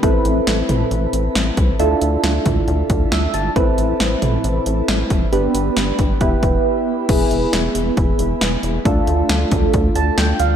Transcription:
<<
  \new Staff \with { instrumentName = "Synth keys" } { \time 4/4 \key a \minor \tempo 4 = 136 << { r1 | r2. e''8 a''8 | r1 | r1 |
r1 | r2 r8 a''8 g''8 f''8 | } \\ { <c' e' a' b'>1 | <d' e' f' a'>1 | <c' e' a' b'>1 | <b d' g' b'>2 <b e' g' b'>2 |
<b e' gis' b'>1 | <a d' f' a'>1 | } >> }
  \new Staff \with { instrumentName = "Analog synth bass" } { \clef bass \time 4/4 \key a \minor a,,8 a,,8 a,,8 a,,8 a,,8 a,,8 a,,8 c,8 | d,8 d,8 d,8 d,8 d,8 d,8 d,8 g,,8 | a,,8 a,,8 a,,8 a,,8 a,,8 a,,8 a,,8 f,,8 | g,,8 g,,8 g,,8 g,,8 e,,8 e,,8 r4 |
e,,8 e,,8 e,,8 e,,8 e,,8 e,,8 e,,8 e,,8 | d,8 d,8 d,8 d,8 d,8 d,8 d,8 d,8 | }
  \new DrumStaff \with { instrumentName = "Drums" } \drummode { \time 4/4 <hh bd>8 hh8 <hh sn>8 <hh toml>8 hh8 hh8 <hh sn>8 <hh bd>8 | hh8 hh8 <hh sn>8 <hh bd toml>8 hh8 <hh bd>8 <hh sn>8 hh8 | <hh bd>8 hh8 <hh sn>8 <hh toml>8 hh8 hh8 <hh sn>8 <hh bd>8 | hh8 hh8 <hh sn>8 <hh bd>8 <hh bd>8 <hh bd>8 r4 |
<cymc hh bd>8 hh8 <hh sn>8 hh8 <hh bd>8 hh8 <hh sn>8 hh8 | <hh bd>8 hh8 <hh sn>8 <hh bd>8 <hh bd>8 hh8 <hh sn>8 hh8 | }
>>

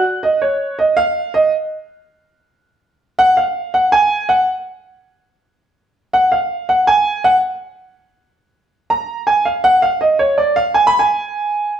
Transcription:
\new Staff \with { instrumentName = "Grand piano" } { \time 4/4 \key aes \dorian \tempo 4 = 163 r8 ees''8 des''4 ees''8 f''4 ees''8 | r1 | r8 ges''8 f''4 ges''8 aes''4 ges''8 | r1 |
r8 ges''8 f''4 ges''8 aes''4 ges''8 | r1 | bes''4 aes''8 f''8 ges''8 f''8 ees''8 des''8 | d''8 f''8 \tuplet 3/2 { aes''8 ces'''8 aes''8~ } aes''4.~ aes''16 r16 | }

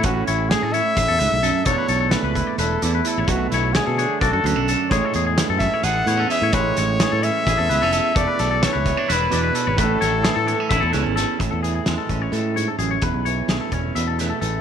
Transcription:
<<
  \new Staff \with { instrumentName = "Trumpet" } { \time 7/8 \key a \major \tempo 4 = 129 fis'8 e'8 gis'8 e''2 | cis''4 b'4 a'4 e'8 | fis'8 e'8 gis'4 a'4 r8 | cis''4 r8 e''8 fis''4 e''8 |
cis''4. e''2 | d''4 cis''4 b'4. | a'2. r8 | r2. r8 |
r2. r8 | }
  \new Staff \with { instrumentName = "Clean electric guitar" } { \time 7/8 \key a \major b'8 cis''8 gis'16 a'16 cis''8 e''16 a'16 b'16 a'16 a'8 | a'16 b'16 a'16 a'8 b'8 d''16 b'8 d''16 b'16 a'16 cis''16 | b'8 cis''8 gis'16 a'16 cis''8 d''16 a'16 b'16 a'16 a'8 | gis'16 a'16 gis'16 gis'8 a'8 cis''16 a'8 cis''16 a'16 gis'16 cis''16 |
b'8 cis''8 gis'16 a'16 cis''8 e''16 a'16 b'16 a'16 a'8 | a'16 b'16 a'16 a'8 b'8 d''16 b'8 d''16 b'16 a'16 cis''16 | b'8 cis''8 gis'16 a'16 cis''8 e''16 a'16 b'16 a'16 a'8 | gis'16 a'16 gis'16 gis'8 a'8 cis''16 a'8 cis''16 a'16 gis'16 cis''16 |
b'8 cis''8 gis'16 a'16 cis''8 e''16 a'16 b'16 a'16 a'8 | }
  \new Staff \with { instrumentName = "Clean electric guitar" } { \time 7/8 \key a \major << { cis'4. e'2 | d'4. e'8 e'8 e'4 | a4. d'8 fis'8 b16 d'8. | gis4. cis'8 gis'8 b16 cis'8. |
gis4. cis'8 gis'8 b16 cis'8. | a4. b16 d'16 e'8 d'4 | a4. b16 cis'16 e'8 cis'4 | r4 gis8 cis'2 |
r4 a8 cis'4 a4 | } \\ { a,4 a4 a,8 gis,8 fis,8 | e,4 a4. e,4 | b,4 d4. fis,4 | a,4 e4. e,4 |
a,4 e4. e,4 | e,4 e4. b,4 | a,4 e4. e,4 | a,8 e4. a,8 gis,8 fis,8 |
e,8 e4. b,4 e8 | } >> }
  \new Staff \with { instrumentName = "Fingered electric bass" } { \clef bass \time 7/8 \key a \major a,,8 a,,8. a,8 r16 a,,16 e,16 cis,16 b,,8 r16 | e,,16 r16 b,,8. cis,8 r16 e,,8 e,8 r16 a,,16 | b,,8 b,,8. b,8 r16 b,,16 fis,16 d,16 b,,8 r16 | a,,16 r16 e,8. fis,8 r16 a,,8 a,8 r16 a,16 |
a,,8 a,,8. a,8 r16 a,,16 e,16 cis,16 f,,8 r16 | e,,16 r16 b,,8. cis,8 r16 e,,8 e,8 r16 gis,,16 | a,,8 a,,8. a,8 r16 a,,16 e,16 cis,16 gis,,8 r16 | a,,16 e,8. e,16 r16 a,,8 a,4 a,,8 |
e,,16 b,,8. b,,16 r16 e,,8 e,4 a,,8 | }
  \new DrumStaff \with { instrumentName = "Drums" } \drummode { \time 7/8 <hh bd>8 hh8 <hh sn>8 hh8 <hh bd>8 hh8 hh8 | <hh bd>8 hh8 <hh sn>8 <hh bd>8 hh8 hh8 hh8 | <hh bd>8 <hh sn>8 <hh sn>8 hh8 <hh bd>8 hh8 hh8 | <hh bd>8 hh8 <hh sn>8 <hh bd sn>8 hh8 hh8 hh8 |
<hh bd>8 <hh sn>8 <hh sn>8 hh8 <hh bd>8 hh8 hh8 | <hh bd>8 <hh sn>8 <hh sn>8 <hh bd>8 <hh sn>8 hh8 hh8 | <hh bd>8 <hh sn>8 <hh sn>8 hh8 <hh bd>8 <hh sn>8 <hh sn>8 | <hh bd>8 hh8 <hh sn>8 <hh bd>8 hh8 hh8 hh8 |
<hh bd>8 hh8 <hh sn>8 <hh bd>8 hh8 <hh sn>8 hh8 | }
>>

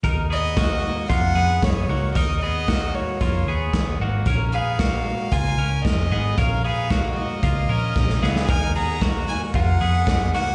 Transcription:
<<
  \new Staff \with { instrumentName = "Violin" } { \time 4/4 \key ees \minor \tempo 4 = 114 r8 ees''4. ges''4 des''4 | ees''8 ees''4 des''2 r8 | r8 f''4. aes''4 ees''4 | f''8 f''4 ees''2 f''8 |
aes''8 bes''4 aes''8 ges''4. ges''8 | }
  \new Staff \with { instrumentName = "Clean electric guitar" } { \time 4/4 \key ees \minor <ees' bes'>8 <ces' aes'>8 <bes ges'>4 <bes f'>8 <ces' aes'>4 <bes ges'>8 | <ees' bes'>8 <ces' aes'>8 <bes ges'>4 <bes f'>8 <ces' aes'>4 <bes ges'>8 | <des' bes'>8 <ces' aes'>8 <bes ges'>4 <bes f'>8 <des' bes'>4 <ces' aes'>8 | <des' bes'>8 <ces' aes'>8 <bes ges'>4 <bes f'>8 <des' bes'>4 <ces' aes'>8 |
<ees' bes'>8 <ces' aes'>8 <bes ges'>4 <bes f'>8 <ces' aes'>4 <bes ges'>8 | }
  \new Staff \with { instrumentName = "Picked electric bass" } { \clef bass \time 4/4 \key ees \minor ees,2 f,8 f,8 ges,8 des,8 | ees,2 f,8 ees,8 ees,8 aes,,8 | bes,,2 des,8 des,8 f,8 aes,,8 | bes,,2 des,8 bes,,8 bes,,8 des,8 |
ees,2 f,8 f,8 ges,8 des,8 | }
  \new DrumStaff \with { instrumentName = "Drums" } \drummode { \time 4/4 <hh bd>4 <hh bd sn>4 <hh bd>4 <hh bd sn>4 | <hh bd>4 <hh bd sn>4 <hh bd>4 <hh bd sn>4 | <hh bd>4 <hh bd sn>4 <hh bd>4 <hh bd sn>4 | <hh bd>4 <hh bd sn>4 <hh bd>4 <bd sn>16 sn16 sn16 sn16 |
<hh bd>8 hho8 <hh bd sn>8 hho8 <hh bd>8 hho8 <hh bd sn>8 hho8 | }
>>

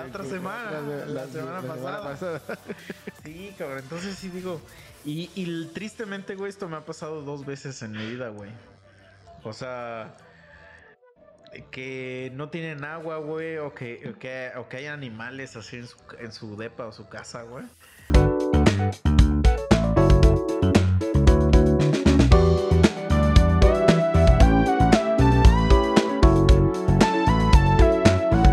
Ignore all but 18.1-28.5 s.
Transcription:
<<
  \new Staff \with { instrumentName = "Analog synth lead" } { \time 4/4 \key e \dorian \tempo 4 = 115 r1 | r1 | r4. d''4 e''4. | g''8 fis''8 e''8 a''8 b''4. r8 |
r4 a''8 b''8 a''8 e''4 fis''8 | }
  \new Staff \with { instrumentName = "Clean electric guitar" } { \time 4/4 \key e \dorian <a' b' fis''>16 r8 <a' b' fis''>16 r16 <a' b' fis''>16 r4 <a' b' fis''>16 r8. <e' a' cis''>16 <e' a' cis''>16 | <e' a' e''>16 r16 <e' a' cis''>16 <e' a' e''>16 r8 <e' a' cis''>16 <e' a' cis''>16 r4 r16 <cis' fis' cis''>16 <cis' fis' cis''>16 r16 | <g' d'' fis''>16 r8 <g' d'' fis''>16 r16 <g' d'' fis''>16 r4 <g' d'' fis''>16 r8. <g' d'' fis''>16 <g' d'' fis''>16 | <cis' g' cis''>16 r16 <cis' g' b'>16 <cis' g' cis''>16 r8 <cis' g' b'>16 <cis' b'>16 r4 r16 <cis' g' cis''>16 <e' a' e''>16 r16 |
<e' a' cis''>16 r8 <e' a' cis''>16 r16 <e' a' cis''>16 r4 <e' a' cis''>16 r8. <e' a' cis''>16 <e' a' cis''>16 | }
  \new Staff \with { instrumentName = "Tine electric piano" } { \time 4/4 \key e \dorian << { r2 r8. cis''16 e''16 d''8 r16 | r1 | r1 | r1 |
r1 | } \\ { <d' fis' a' b'>4 r2 r8 <e' fis' a' cis''>8~ | <e' fis' a' cis''>4 r4 <e' fis' b' cis''>8 <e' fis' b' cis''>8 r4 | <fis' g' b' d''>4 r4. <fis' g' b' d''>8 r4 | <e' g' b' cis''>4 r4. <e' g' b' cis''>8 r8 <e' fis' a' cis''>8~ |
<e' fis' a' cis''>4 r4. <e' fis' a' cis''>8 r4 | } >> }
  \new Staff \with { instrumentName = "Analog synth pad" } { \time 4/4 \key e \dorian r1 | r1 | <e g d' fis''>1 | <a cis' g'>2.~ <a cis' g'>8 <fis e' a'>8~ |
<fis e' a'>1 | }
  \new Staff \with { instrumentName = "Slap bass" } { \clef bass \time 4/4 \key e \dorian g,,16 r8 d,16 g,8 r16 d,16 d,8 r8 a,,8 fis,,8 | fis,,16 r8 fis,16 fis,8 r16 cis,16 d,8 d,8 d16 r16 d,16 b,,16 | e,8 r16 e,16 r8 d,8 e,8 r8 e16 r16 e,16 e,,16 | a,,8 r16 a,,16 r8 b,,8 a,,8 r4 fis,,8~ |
fis,,8 r16 fis,,16 r8 a,,8 fis,,8 r8 fis,16 r16 a,,16 fis,,16 | }
  \new DrumStaff \with { instrumentName = "Drums" } \drummode { \time 4/4 <hh bd>8 hh16 hh16 <hc sn>8 hh16 hh16 <hh bd>8 <hh bd>16 hh16 <hc sn>16 hh16 hho16 <hh bd>16 | <hh bd>16 hh16 hh16 hh16 <hc sn>8 hh16 hh16 <hh bd>16 hh16 <hh bd>16 hh16 sn16 sn16 sn16 sn16 | <cymc bd>16 hh16 hh16 hh16 <hc sn>16 hh16 hh16 hh16 <hh bd>16 hh16 <hh bd>16 hh16 <hc sn>16 hh16 hho16 <hh bd>16 | <hh bd>8 hh16 hh16 <hc sn>8 hh16 hh16 <hh bd>16 hh16 <hh bd>16 hh16 <hc sn>16 hh16 <hho bd>16 hh16 |
<hh bd>8 hh16 hh16 <hc sn>8 hh16 hh16 <hh bd>16 hh16 <hh bd>16 hh16 <hc sn>16 hh16 hho16 <hh bd>16 | }
>>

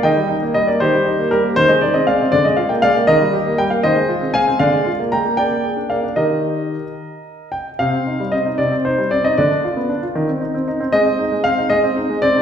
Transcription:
<<
  \new Staff \with { instrumentName = "Grand piano" } { \time 6/8 \key ees \major \tempo 4. = 78 <ees'' g''>4 ees''16 d''16 <g' c''>4 <g' bes'>8 | c''16 ees''16 d''16 ees''16 <d'' f''>8 d''16 ees''16 f''16 g''16 <d'' f''>8 | <bes' ees''>4 g''16 f''16 <c'' ees''>4 <f'' aes''>8 | <d'' f''>4 <g'' bes''>8 <d'' g''>4 <d'' f''>8 |
<bes' ees''>2~ <bes' ees''>8 g''8 | \key c \minor f''4 ees''8 d''8 c''8 d''16 ees''16 | d''2 r4 | ees''4 f''8 ees''4 d''8 | }
  \new Staff \with { instrumentName = "Grand piano" } { \time 6/8 \key ees \major ees16 g16 ees'16 bes16 g16 bes16 ees16 g16 ees'16 bes16 g16 bes16 | ees16 aes16 ees'16 c'16 aes16 c'16 d16 aes16 f'16 bes16 aes16 bes16 | ees16 g16 g'16 bes16 g16 bes16 ees16 aes16 f'16 c'16 aes16 c'16 | d16 aes16 f'16 bes16 aes16 bes16 bes16 bes16 aes'16 d'16 bes16 d'16 |
<ees ees' g'>4. r4. | \key c \minor c16 c'16 ees'16 g16 c'16 ees'16 c16 c'16 ees'16 g16 c'16 ees'16 | d16 d'16 f'16 b16 d'16 f'16 ees16 c'16 ees'16 c'16 ees'16 c'16 | aes16 c'16 ees'16 aes16 c'16 ees'16 aes16 c'16 ees'16 aes16 c'16 ees'16 | }
>>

